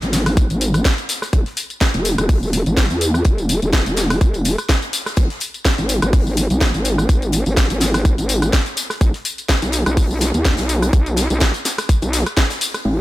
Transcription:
0.02 G#1, closed hi-hat, tambourine
0.13 snare, closed hi-hat, open hi-hat, tambourine
0.26 cross-stick, open hi-hat, tambourine
0.37 kick, closed hi-hat, tambourine
0.50 G#1, closed hi-hat, tambourine
0.61 closed hi-hat, open hi-hat, tambourine
0.74 cross-stick, closed hi-hat, tambourine
0.85 kick, snare, closed hi-hat, tambourine
0.98 closed hi-hat, tambourine
1.09 snare, closed hi-hat, open hi-hat, tambourine
1.22 cross-stick, snare, tambourine
1.33 E1, kick, closed hi-hat, tambourine
1.46 snare, closed hi-hat
1.57 closed hi-hat, open hi-hat, tambourine
1.70 closed hi-hat, tambourine
1.81 kick, snare, closed hi-hat, tambourine
1.94 E1, closed hi-hat, tambourine
2.05 closed hi-hat, open hi-hat, tambourine
2.18 E1, cross-stick, closed hi-hat, tambourine
2.29 kick, closed hi-hat, open hi-hat, tambourine
2.43 tambourine
2.53 closed hi-hat, open hi-hat, tambourine
2.66 G#1, closed hi-hat, tambourine
2.77 kick, snare, closed hi-hat, tambourine
2.90 E2, closed hi-hat, tambourine
3.01 closed hi-hat, open hi-hat, tambourine
3.14 cross-stick, tambourine
3.25 E1, kick, closed hi-hat, tambourine
3.38 closed hi-hat, tambourine
3.49 closed hi-hat, open hi-hat, tambourine
3.62 E1, closed hi-hat, tambourine
3.73 kick, snare, closed hi-hat, tambourine
3.86 E1, closed hi-hat, tambourine
3.96 snare, closed hi-hat, open hi-hat, tambourine
4.10 cross-stick, open hi-hat, tambourine
4.21 E1, kick, closed hi-hat, tambourine
4.34 closed hi-hat, tambourine
4.45 closed hi-hat, open hi-hat, tambourine
4.58 cross-stick, closed hi-hat, tambourine
4.69 kick, snare, closed hi-hat, tambourine
4.82 closed hi-hat, tambourine
4.93 snare, closed hi-hat, open hi-hat, tambourine
5.05 cross-stick, snare, tambourine
5.17 G#1, kick, closed hi-hat, tambourine
5.30 snare, closed hi-hat
5.40 closed hi-hat, open hi-hat, tambourine
5.54 closed hi-hat, tambourine
5.65 kick, snare, closed hi-hat, tambourine
5.78 G#1, closed hi-hat, tambourine
5.89 closed hi-hat, open hi-hat, tambourine
6.02 G#1, cross-stick, closed hi-hat, tambourine
6.13 kick, closed hi-hat, open hi-hat, tambourine
6.27 tambourine
6.37 closed hi-hat, open hi-hat, tambourine
6.50 B1, closed hi-hat, tambourine
6.61 kick, snare, closed hi-hat, tambourine
6.74 G#1, closed hi-hat, tambourine
6.85 closed hi-hat, open hi-hat, tambourine
6.98 cross-stick, tambourine
7.09 G#1, kick, closed hi-hat, tambourine
7.22 closed hi-hat, tambourine
7.32 closed hi-hat, open hi-hat, tambourine
7.46 G#1, closed hi-hat, tambourine
7.56 kick, snare, closed hi-hat, tambourine
7.70 G#1, closed hi-hat, tambourine
7.80 snare, closed hi-hat, open hi-hat, tambourine
7.94 cross-stick, open hi-hat, tambourine
8.05 kick, closed hi-hat, tambourine
8.18 G#1, closed hi-hat, tambourine
8.29 closed hi-hat, open hi-hat, tambourine
8.42 cross-stick, closed hi-hat, tambourine
8.53 kick, snare, closed hi-hat, tambourine
8.66 closed hi-hat, tambourine
8.76 snare, closed hi-hat, open hi-hat, tambourine
8.90 cross-stick, snare, tambourine
9.01 B1, kick, closed hi-hat, tambourine
9.14 snare, closed hi-hat
9.25 closed hi-hat, open hi-hat, tambourine
9.38 closed hi-hat, tambourine
9.48 kick, snare, closed hi-hat, tambourine
9.62 B1, closed hi-hat, tambourine
9.72 closed hi-hat, open hi-hat, tambourine
9.86 B1, cross-stick, closed hi-hat, tambourine
9.97 kick, closed hi-hat, open hi-hat, tambourine
10.11 tambourine
10.21 snare, closed hi-hat, open hi-hat, tambourine
10.34 D#2, closed hi-hat, tambourine
10.45 kick, snare, closed hi-hat, tambourine
10.57 B1, snare, closed hi-hat, tambourine
10.69 open hi-hat, tambourine
10.82 cross-stick, closed hi-hat, tambourine
10.93 B1, kick, closed hi-hat, tambourine
11.06 closed hi-hat, tambourine
11.17 snare, closed hi-hat, open hi-hat, tambourine
11.30 B1, closed hi-hat, tambourine
11.40 kick, snare, closed hi-hat, tambourine
11.54 closed hi-hat, tambourine
11.65 snare, closed hi-hat, open hi-hat, tambourine
11.78 cross-stick, open hi-hat, tambourine
11.89 kick, closed hi-hat, tambourine
12.02 B1, closed hi-hat, tambourine
12.13 snare, closed hi-hat, open hi-hat, tambourine
12.26 cross-stick, closed hi-hat, tambourine
12.37 kick, snare, closed hi-hat, tambourine
12.50 snare, closed hi-hat, tambourine
12.61 open hi-hat, tambourine
12.74 cross-stick, closed hi-hat, tambourine
12.85 G#1

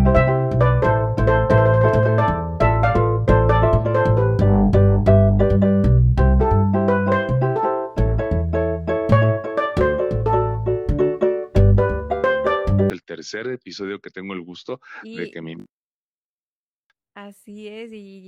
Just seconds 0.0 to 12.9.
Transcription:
Already playing: E5 G5
0.05 E4 G4 C5
0.15 C3 C5 E5
0.27 E4 G4 C5
0.51 B1
0.61 B4 D5
0.82 A1 E4 A4 C5
1.17 A1 E4 A4 C5
1.27 A4 C5
1.50 A1 E4 A4 B4 C5
1.58 C5
1.65 C5
1.74 C5
1.81 E4 A4 C5
1.85 C5
1.93 A2 C5
2.03 E4 A4 C5
2.18 A4 D5
2.28 E2
2.60 A1 F4 A4 D5 E5
2.83 D5 F5
2.94 A1 F4 A4 B4
3.28 A1 F4 A4 C5 D5
3.49 A4 D5
3.62 F4 A4 E5
3.73 A2
3.85 F4 A4 D5
3.95 A4 C5
4.05 A1
4.17 G4 B4
4.39 G1 G4 B4 D5
4.73 G1 G4 B4 D5
5.06 G1 G4 B4 E5
5.39 G4 B4 D5
5.50 G2
5.61 G4 B4 D5
5.84 B1
6.17 C2 E4 G4 C5
6.39 E4 G4 A4
6.51 G2
6.73 E4 G4 C5
6.88 B4
7.06 E4 G4 C5
7.12 C5
7.29 C3
7.41 E4 G4 C5
7.56 A4
7.63 E4 G4 C5
7.96 A1 E4 A4 C#5
8.18 E4 A4 C#5
8.31 E2
8.53 E4 A4 C#5
8.87 E4 A4 C#5
9.09 A2 C#5
9.21 E4 A4 C#5
9.44 E4 A4 C#5
9.57 D5
9.77 D2 F#4 A4 D5
9.81 C5
9.98 F#4 A4 D5
10.11 A1
10.26 A4
10.33 F#4 A4 D5
10.66 F#4 A4 D5
10.89 D3
10.99 F#4 A4 D5
11.21 F#4 A4 D5
11.55 G1 G4 B4 D5
11.77 G4 B4 D5
11.89 D2
12.10 G4 B4 F5
12.24 C5
12.44 G4 B4 D5
12.67 G2
12.78 G4 B4 D5

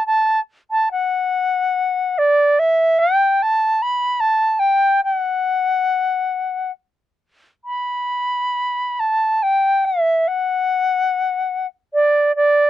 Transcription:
0.07 A5
0.71 A5
0.92 F#5
2.18 D5
2.59 E5
2.99 G5
3.42 A5
3.82 B5
4.20 A5
4.59 G5
5.04 F#5
7.65 B5
9.00 A5
9.43 G5
9.85 E5
10.28 F#5
11.94 D5
12.36 D5

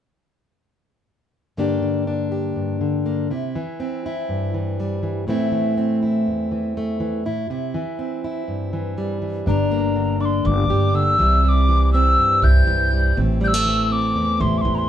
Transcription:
1.57 G2 D3 A#3 D4 G4
1.82 D3
2.07 D4
2.32 G4
2.56 G2
2.81 D3
3.06 A#3
3.31 C3 E4
3.55 E3
3.80 C4
4.06 E4
4.29 G2
4.54 E3
4.80 G3
5.03 E3
5.27 A2 E3 A3 C4 E4
5.52 E3
5.78 C4
6.03 E4
6.27 E2
6.51 E3
6.77 A3
7.00 E3
7.25 A2 E4
7.50 C3 E4
7.74 E3
7.99 C4
8.24 E4
8.48 G2
8.73 E3
8.98 G3
9.22 E3
9.46 G1 G2 D4 A#5
9.71 A#3
9.96 D3
10.20 D4 D6
10.25 C6
10.45 G1 G2 D6
10.70 G1 G4
10.94 D3 E6
11.19 C2 C3 E3 G3 C4 E4
11.44 G3 E6
11.49 D6
11.69 E3
11.93 C4 E6
12.18 G2
12.42 C2 E4 G6
12.67 C2 E3
12.93 G3
13.17 A1 A2 C4
13.41 G3 G6
13.48 E6
13.54 A3
13.65 E3
13.91 C4 D6
14.15 E2
14.40 A1 E4 C6
14.58 C6 D6
14.65 A1 E3
14.75 A#5 C6

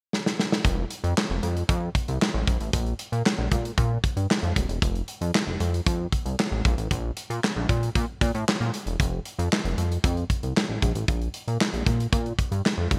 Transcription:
0.13 snare
0.26 snare
0.39 snare
0.52 snare
0.65 F1, kick, closed hi-hat
0.91 closed hi-hat
1.04 F2, closed hi-hat
1.18 snare, clap
1.30 F1
1.43 F2, closed hi-hat
1.57 closed hi-hat
1.69 F2, kick, closed hi-hat
1.95 kick, closed hi-hat
2.08 C2, closed hi-hat
2.22 snare, clap
2.34 A1
2.47 A#1, kick, closed hi-hat
2.60 A1, closed hi-hat
2.73 A#1, kick, closed hi-hat
2.86 closed hi-hat
2.99 closed hi-hat
3.12 A#2, closed hi-hat
3.26 snare, clap
3.38 A#1
3.52 A#2, kick, closed hi-hat
3.65 closed hi-hat
3.78 A#2, kick, closed hi-hat
4.04 kick, closed hi-hat
4.17 G2, closed hi-hat
4.31 snare, clap
4.43 F2, closed hi-hat
4.56 D#1, kick, closed hi-hat
4.69 E1, closed hi-hat
4.82 F1, kick, closed hi-hat
4.95 closed hi-hat
5.08 closed hi-hat
5.21 F2, closed hi-hat
5.35 snare, clap
5.47 F1
5.60 F2, closed hi-hat
5.74 closed hi-hat
5.86 F2, kick, closed hi-hat
6.12 kick, closed hi-hat
6.26 C2, closed hi-hat
6.40 snare, clap
6.52 A1
6.65 A#1, kick, closed hi-hat
6.78 A1, closed hi-hat
6.91 A#1, kick, closed hi-hat
7.17 closed hi-hat
7.30 A#2, closed hi-hat
7.44 snare, clap
7.56 A#1
7.69 A#2, kick, closed hi-hat
7.83 closed hi-hat
7.95 A#2, kick, closed hi-hat
8.21 A#2, kick, closed hi-hat
8.34 A2, closed hi-hat
8.49 snare, clap
8.60 A#2, closed hi-hat
8.74 closed hi-hat
8.86 E1, closed hi-hat
9.00 F1, kick, closed hi-hat
9.25 closed hi-hat
9.39 F2, closed hi-hat
9.53 snare, clap
9.65 F1, closed hi-hat
9.78 F2, closed hi-hat
9.92 closed hi-hat
10.04 F2, kick, closed hi-hat
10.17 closed hi-hat
10.30 kick, closed hi-hat
10.43 C2, closed hi-hat
10.57 snare, clap
10.69 A1
10.82 A#1, kick, closed hi-hat
10.95 A1, closed hi-hat
11.08 A#1, kick, closed hi-hat
11.21 closed hi-hat
11.34 closed hi-hat
11.48 A#2, closed hi-hat
11.61 snare, clap
11.73 A#1, closed hi-hat
11.86 A#2, kick, closed hi-hat
12.00 closed hi-hat
12.12 A#2, kick, closed hi-hat
12.26 closed hi-hat
12.39 kick, closed hi-hat
12.51 G2, closed hi-hat
12.66 snare, clap
12.78 F2
12.91 D#1, kick, closed hi-hat

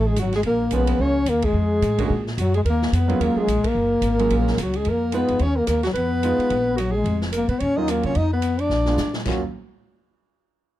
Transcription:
Already playing: A1 A3
0.06 G#3 G#4
0.16 G#1 F#4, hi-hat pedal, ride
0.21 F#3
0.32 G#4, snare, ride
0.37 G#3
0.43 A#1 A#3 A#4, ride
0.71 B1 F3 G#3 A#3 B3 C#4 F4, hi-hat pedal, ride
0.75 B4
0.87 ride
0.99 C#2 C#4 C#5
1.26 D#2 A#3 A#4, hi-hat pedal, ride
1.42 G#3 G#4, kick, ride
1.53 F2
1.82 A2, hi-hat pedal, ride
1.98 D3 G#3 A#3 C#4 F#4, kick, ride
2.10 A#2
2.27 snare
2.38 F#2 F#3 F#4, hi-hat pedal, ride
2.54 G#3 G#4, ride
2.65 D#2 A#4, ride
2.70 A#3
2.82 snare
2.92 F2 B3 B4, hi-hat pedal, ride
3.08 F#3 G#3 A#3 C#4 F4, ride
3.20 D#2 A#3 A#4, ride
3.36 G#4, muted upright bass stroke
3.40 G#3
3.47 A#1, hi-hat pedal, ride
3.64 A#4, muted upright bass stroke, kick, ride
3.69 A#3
3.75 F#1
4.01 G#1, hi-hat pedal, ride
4.19 F#3 G#3 A#3 C#4 F4, ride
4.30 A#1, ride
4.47 snare
4.58 C#2, hi-hat pedal, ride
4.63 F#3 F#4
4.74 G#4, ride
4.80 G#3
4.85 F2 A#4, ride
4.91 A#3
5.12 G#3 B3 D#4 F4 B4, hi-hat pedal, ride
5.17 B3
5.28 F2, ride
5.39 D#2 C#5, ride
5.44 C#4
5.56 A#3 A#4
5.67 D#2 A#3 A#4, cross-stick, hi-hat pedal, ride
5.83 F#3 F#4, snare, ride
5.94 F2 B4, ride
5.98 B3
6.23 G#3 B3 D#4 F4, hi-hat pedal, ride
6.38 muted upright bass stroke, ride
6.50 A#1, ride
6.77 F#3 F#4, cross-stick, hi-hat pedal, ride
6.91 G#3 G#4
7.04 F1, ride
7.21 snare
7.32 A#4, hi-hat pedal, ride
7.36 A#3
7.48 A#2 B3 B4, ride
7.59 D#2 C#4 C#5, ride
7.77 F#3 A#3 C#4 D#4 F4 D#5
7.88 A#3 A#4, cross-stick, hi-hat pedal, ride
8.03 C3 C#5, ride
8.08 C#4
8.15 F2 D#4 D#5, ride
8.33 B3 B4
8.42 hi-hat pedal, ride
8.59 D4 D5, ride
8.70 A#1, snare
8.86 G#3 B3 D4 F4, snare
8.97 A#2, snare, hi-hat pedal
9.14 snare
9.25 D#2 F#3 A#3 C#4 F4 F#4, kick, snare, crash

